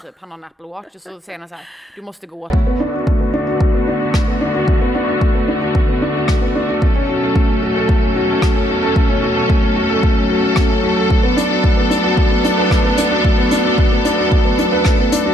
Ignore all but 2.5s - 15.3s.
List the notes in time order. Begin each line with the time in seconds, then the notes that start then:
2.53 D3 A3 B3 F#4, kick
2.67 B3
2.80 D4
2.94 F#4
3.07 A3, kick
3.20 B3
3.34 D4
3.47 F#4
3.60 A3, kick
3.74 B3
3.87 D4
4.01 F#4
4.14 A3, kick, cross-stick
4.28 B3
4.41 D4
4.54 F#4
4.68 A3, kick
4.81 B3
4.95 D4
5.08 F#4
5.21 A3, kick
5.35 B3
5.48 D4
5.62 F#4
5.75 A3, kick
5.89 B3
6.02 D4
6.15 F#4
6.28 A3, kick, cross-stick
6.42 B3
6.55 D4
6.69 F#4
6.82 B2 F#3 A3 C#4 A4, kick
6.96 C#4
7.09 F#4
7.22 A4
7.36 A3, kick
7.49 C#4
7.63 F#4
7.76 A4
7.89 A3, kick
8.03 C#4
8.16 F#4
8.29 A4
8.42 A3, kick, cross-stick
8.56 C#4
8.69 F#4
8.83 A4
8.96 A3, kick
9.09 C#4
9.23 F#4
9.36 A4
9.50 A3, kick
9.63 C#4
9.76 F#4
9.90 A4
10.03 A3, kick
10.16 C#4
10.30 F#4
10.43 A4
10.56 A3, kick, cross-stick
10.70 C#4
10.83 F#4
10.97 A4
11.10 B3 D4, kick
11.23 B3
11.37 D4, closed hi-hat
11.50 F#4
11.64 A3, kick
11.77 B3
11.91 D4, closed hi-hat
12.04 F#4
12.17 A3, kick
12.31 B3
12.44 D4, closed hi-hat
12.58 B4
12.71 A3, kick, cross-stick
12.85 B3
12.98 D4, closed hi-hat
13.11 F#4
13.25 A3, kick
13.38 B3
13.51 D4, closed hi-hat
13.65 F#4
13.78 A3, kick
13.92 B3
14.05 D4, closed hi-hat
14.18 F#4
14.32 A3, kick
14.45 B3
14.59 D4, closed hi-hat
14.72 B4
14.85 A3, kick, cross-stick
14.99 B3
15.12 D4, closed hi-hat
15.26 F#4